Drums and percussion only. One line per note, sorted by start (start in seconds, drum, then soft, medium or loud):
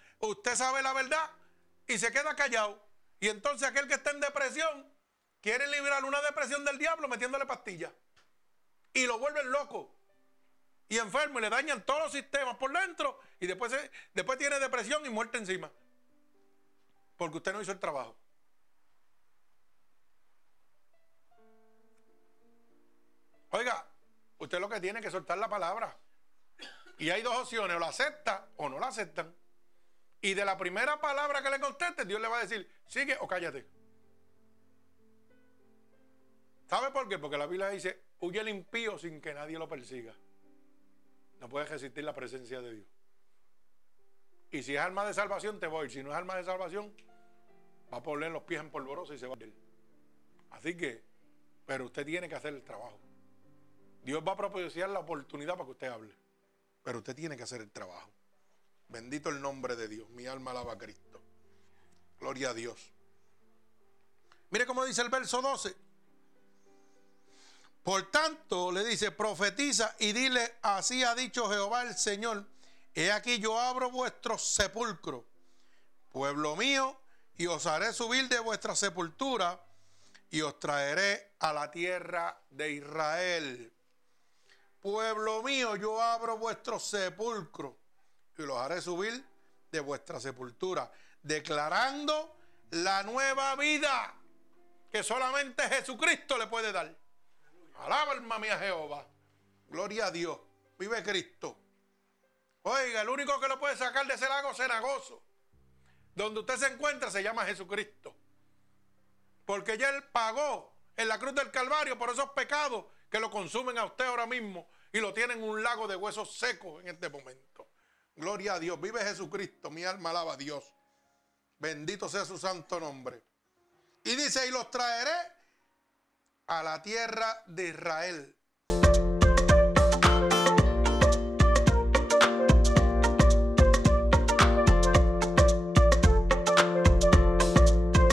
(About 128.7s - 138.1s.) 128.83 kick loud
128.83 cross-stick loud
128.83 shaker medium
128.94 shaker medium
129.21 kick loud
129.21 shaker medium
129.37 cross-stick medium
129.37 shaker medium
129.49 kick medium
129.49 shaker medium
129.76 kick medium
129.76 cross-stick loud
129.76 open hi-hat soft
129.76 shaker soft
129.92 shaker medium
130.04 kick medium
130.04 clap loud
130.04 shaker medium
130.31 shaker medium
130.46 cross-stick medium
130.46 shaker medium
130.58 kick loud
130.58 cross-stick medium
130.58 shaker medium
130.86 shaker medium
131.01 kick loud
131.01 cross-stick loud
131.01 shaker medium
131.12 shaker medium
131.40 shaker medium
131.56 cross-stick medium
131.56 shaker medium
131.67 kick medium
131.67 shaker medium
131.95 cross-stick loud
131.95 shaker soft
132.10 shaker medium
132.22 clap loud
132.22 shaker medium
132.49 kick loud
132.49 shaker medium
132.65 shaker medium
132.76 kick loud
132.76 cross-stick medium
132.76 shaker medium
133.04 shaker medium
133.19 kick loud
133.19 cross-stick loud
133.19 shaker medium
133.30 shaker medium
133.58 kick loud
133.58 shaker medium
133.74 cross-stick medium
133.74 shaker medium
133.85 kick medium
133.85 shaker medium
134.13 kick medium
134.13 cross-stick loud
134.13 shaker soft
134.28 shaker medium
134.40 kick medium
134.40 clap loud
134.40 shaker medium
134.67 shaker medium
134.83 shaker medium
134.95 kick loud
134.95 cross-stick medium
134.95 shaker medium
135.22 shaker medium
135.37 kick loud
135.37 cross-stick loud
135.37 shaker medium
135.49 shaker medium
135.76 shaker medium
135.92 cross-stick medium
135.92 shaker medium
136.03 kick loud
136.03 shaker medium
136.31 cross-stick loud
136.31 shaker soft
136.47 shaker medium
136.58 clap loud
136.58 shaker medium
136.85 kick loud
136.85 shaker medium
137.01 shaker medium
137.13 kick loud
137.13 cross-stick medium
137.13 shaker medium
137.40 open hi-hat medium
137.40 shaker medium
137.56 kick loud
137.56 cross-stick loud
137.56 shaker medium
137.67 shaker medium
137.94 kick loud
137.94 shaker medium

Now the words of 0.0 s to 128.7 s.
Usted sabe la verdad y se queda callado. Y entonces aquel que está en depresión quiere liberar una depresión del diablo metiéndole pastillas. Y lo vuelven loco y enfermo y le dañan todos los sistemas por dentro y después, después tiene depresión y muerte encima. Porque usted no hizo el trabajo. Oiga, usted lo que tiene que soltar la palabra. Y hay dos opciones, o la acepta o no la aceptan. Y de la primera palabra que le conteste, Dios le va a decir, sigue o cállate. ¿Sabe por qué? Porque la Biblia dice, huye el impío sin que nadie lo persiga. No puedes resistir la presencia de Dios. Y si es alma de salvación, te voy. Si no es alma de salvación, va a poner los pies en polvorosa y se va a ir. Así que, pero usted tiene que hacer el trabajo. Dios va a propiciar la oportunidad para que usted hable. Pero usted tiene que hacer el trabajo. Bendito el nombre de Dios. Mi alma alaba a Cristo. Gloria a Dios. Mire cómo dice el verso 12. Por tanto, le dice, profetiza y dile, así ha dicho Jehová el Señor, he aquí yo abro vuestro sepulcro, pueblo mío, y os haré subir de vuestra sepultura y os traeré a la tierra de Israel. Pueblo mío, yo abro vuestro sepulcro y los haré subir de vuestra sepultura, declarando la nueva vida que solamente Jesucristo le puede dar. Alaba alma mía Jehová. Gloria a Dios. Vive Cristo. Oiga, el único que lo puede sacar de ese lago cenagoso, donde usted se encuentra, se llama Jesucristo. Porque ya Él pagó en la cruz del Calvario por esos pecados que lo consumen a usted ahora mismo y lo tienen en un lago de huesos secos en este momento. Gloria a Dios. Vive Jesucristo. Mi alma alaba a Dios. Bendito sea su santo nombre. Y dice, y los traeré a la tierra de Israel,